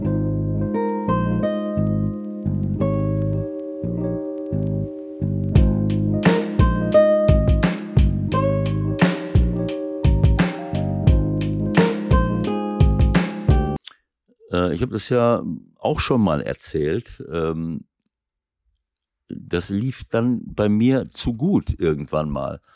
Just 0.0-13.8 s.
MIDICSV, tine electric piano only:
0, 0, Header, 1, 2, 480
1, 0, Start_track
1, 0, Key_signature, -4, "major"
1, 0, Tempo, 689655
1, 28, Time_signature, 4, 2, 24, 8
1, 9580, End_track
2, 0, Start_track
2, 0, Title_t, "Tine electric piano"
2, 0, Program_c, 0, 4
2, 0, Control_c, 0, 64, 127
2, 2, Note_on_c, 0, 56, 86
2, 16, Note_on_c, 0, 63, 87
2, 32, Note_on_c, 0, 65, 75
2, 38, Control_c, 0, 64, 0
2, 45, Note_on_c, 0, 72, 109
2, 142, Control_c, 0, 64, 127
2, 361, Note_off_c, 0, 56, 0
2, 368, Note_off_c, 0, 63, 0
2, 376, Note_off_c, 0, 65, 0
2, 381, Note_on_c, 0, 56, 72
2, 382, Note_off_c, 0, 72, 0
2, 397, Note_on_c, 0, 63, 67
2, 410, Note_on_c, 0, 65, 65
2, 427, Note_on_c, 0, 72, 89
2, 826, Note_off_c, 0, 56, 0
2, 834, Note_off_c, 0, 63, 0
2, 840, Note_off_c, 0, 65, 0
2, 849, Note_off_c, 0, 72, 0
2, 874, Note_on_c, 0, 56, 80
2, 888, Note_on_c, 0, 63, 71
2, 903, Note_on_c, 0, 65, 70
2, 917, Note_on_c, 0, 72, 89
2, 1742, Note_off_c, 0, 56, 0
2, 1749, Note_off_c, 0, 63, 0
2, 1757, Note_off_c, 0, 65, 0
2, 1764, Note_off_c, 0, 72, 0
2, 1921, Note_on_c, 0, 63, 72
2, 1942, Note_on_c, 0, 67, 71
2, 1956, Control_c, 0, 64, 0
2, 1964, Note_on_c, 0, 73, 80
2, 2071, Control_c, 0, 64, 127
2, 2280, Note_off_c, 0, 63, 0
2, 2291, Note_off_c, 0, 67, 0
2, 2302, Note_off_c, 0, 73, 0
2, 2308, Note_on_c, 0, 63, 72
2, 2329, Note_on_c, 0, 67, 62
2, 2351, Note_on_c, 0, 73, 78
2, 2749, Note_off_c, 0, 63, 0
2, 2760, Note_off_c, 0, 67, 0
2, 2767, Note_on_c, 0, 63, 94
2, 2771, Note_off_c, 0, 73, 0
2, 2792, Note_on_c, 0, 67, 78
2, 2811, Note_on_c, 0, 73, 99
2, 3648, Note_off_c, 0, 63, 0
2, 3661, Note_off_c, 0, 67, 0
2, 3670, Note_off_c, 0, 73, 0
2, 3842, Note_on_c, 0, 56, 92
2, 3855, Note_on_c, 0, 63, 82
2, 3871, Note_on_c, 0, 65, 84
2, 3876, Control_c, 0, 64, 0
2, 3886, Note_on_c, 0, 72, 104
2, 3984, Control_c, 0, 64, 127
2, 4201, Note_off_c, 0, 56, 0
2, 4208, Note_off_c, 0, 63, 0
2, 4215, Note_off_c, 0, 65, 0
2, 4223, Note_off_c, 0, 72, 0
2, 4227, Note_on_c, 0, 56, 73
2, 4244, Note_on_c, 0, 63, 64
2, 4258, Note_on_c, 0, 65, 67
2, 4272, Note_on_c, 0, 75, 84
2, 4669, Note_off_c, 0, 56, 0
2, 4677, Note_off_c, 0, 63, 0
2, 4685, Note_off_c, 0, 65, 0
2, 4691, Note_off_c, 0, 75, 0
2, 4701, Note_on_c, 0, 56, 70
2, 4714, Note_on_c, 0, 63, 75
2, 4730, Note_on_c, 0, 65, 69
2, 4744, Note_on_c, 0, 75, 88
2, 5576, Note_off_c, 0, 56, 0
2, 5582, Note_off_c, 0, 63, 0
2, 5590, Note_off_c, 0, 65, 0
2, 5597, Note_off_c, 0, 75, 0
2, 5766, Note_on_c, 0, 63, 76
2, 5788, Note_on_c, 0, 67, 72
2, 5797, Control_c, 0, 64, 0
2, 5808, Note_on_c, 0, 73, 84
2, 5898, Control_c, 0, 64, 127
2, 6123, Note_off_c, 0, 63, 0
2, 6134, Note_off_c, 0, 67, 0
2, 6144, Note_off_c, 0, 73, 0
2, 6156, Note_on_c, 0, 63, 73
2, 6177, Note_on_c, 0, 67, 67
2, 6200, Note_on_c, 0, 73, 79
2, 6593, Note_off_c, 0, 63, 0
2, 6604, Note_off_c, 0, 67, 0
2, 6615, Note_off_c, 0, 73, 0
2, 6632, Note_on_c, 0, 63, 86
2, 6653, Note_on_c, 0, 67, 86
2, 6676, Note_on_c, 0, 73, 93
2, 6983, Note_on_c, 0, 82, 68
2, 7209, Note_off_c, 0, 82, 0
2, 7221, Note_on_c, 0, 79, 76
2, 7358, Note_off_c, 0, 79, 0
2, 7368, Note_on_c, 0, 77, 69
2, 7459, Note_off_c, 0, 77, 0
2, 7478, Note_on_c, 0, 75, 72
2, 7501, Note_off_c, 0, 63, 0
2, 7512, Note_off_c, 0, 67, 0
2, 7523, Note_off_c, 0, 73, 0
2, 7676, Note_on_c, 0, 56, 93
2, 7692, Note_on_c, 0, 63, 82
2, 7696, Note_off_c, 0, 75, 0
2, 7706, Note_on_c, 0, 65, 79
2, 7717, Control_c, 0, 64, 0
2, 7721, Note_on_c, 0, 72, 101
2, 7853, Control_c, 0, 64, 127
2, 8038, Note_off_c, 0, 56, 0
2, 8046, Note_off_c, 0, 63, 0
2, 8053, Note_off_c, 0, 65, 0
2, 8061, Note_off_c, 0, 72, 0
2, 8074, Note_on_c, 0, 56, 77
2, 8088, Note_on_c, 0, 63, 71
2, 8102, Note_on_c, 0, 65, 62
2, 8118, Note_on_c, 0, 72, 81
2, 8512, Note_off_c, 0, 56, 0
2, 8520, Note_off_c, 0, 63, 0
2, 8526, Note_off_c, 0, 65, 0
2, 8534, Note_off_c, 0, 72, 0
2, 8560, Note_on_c, 0, 56, 76
2, 8575, Note_on_c, 0, 63, 68
2, 8590, Note_on_c, 0, 65, 75
2, 8604, Note_on_c, 0, 72, 80
2, 9425, Note_off_c, 0, 56, 0
2, 9433, Note_off_c, 0, 63, 0
2, 9440, Note_off_c, 0, 65, 0
2, 9447, Note_off_c, 0, 72, 0
2, 9580, End_track
0, 0, End_of_file